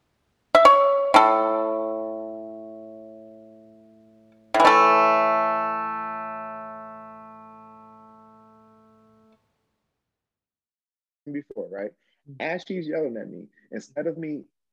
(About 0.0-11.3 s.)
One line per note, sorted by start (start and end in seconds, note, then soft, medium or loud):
0.55 0.65 E5 soft
0.65 1.12 C#5 medium
1.14 4.53 A2 soft
1.14 4.31 A4 soft
4.54 9.23 A2 soft
4.60 9.28 E3 soft
4.65 9.33 A3 soft
4.65 9.32 A4 soft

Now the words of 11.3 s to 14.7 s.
me before, right? Mm-hmm. As she's yelling at me, instead of me